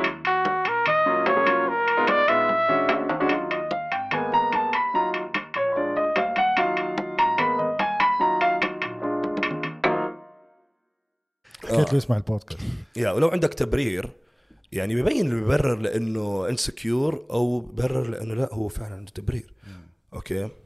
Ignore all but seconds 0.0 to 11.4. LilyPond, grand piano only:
\new Staff \with { instrumentName = "Grand piano" } { \time 4/4 \key ees \minor \tempo 4 = 147 << { r2 r8 <ges bes des' f'>8 r16 <ges bes des' aes'>16 <ges bes des' f'>8 | r8. <aes ces' ees' f'>8 r16 <aes ces' ees' f'>8 r8 <aes cis' d' fis'>4 r16 <aes cis' d' fis'>16 | r8 ees''8 f''8 g''8 aes''8 bes''8 a''8 ces'''8 | bes''8 r4 des''8 <des'' d''>8 ees''8 f''8 ges''8 |
f''4. bes''8 ces'''8 ees''8 aes''8 ces'''8 | bes''8 f''8 r2. | <ges bes ees' f'>8 r2. r8 | } \\ { r1 | r1 | <ges ees' f'>8 r4. <aes bes ces'>4. r8 | <ges ees' f'>8 r4. <aes d' f'>8 r4. |
<ges ees' f'>2 <aes bes ces'>8 r4. | <ges ees' f'>2 <aes d' f'>4. r8 | r1 | } >> }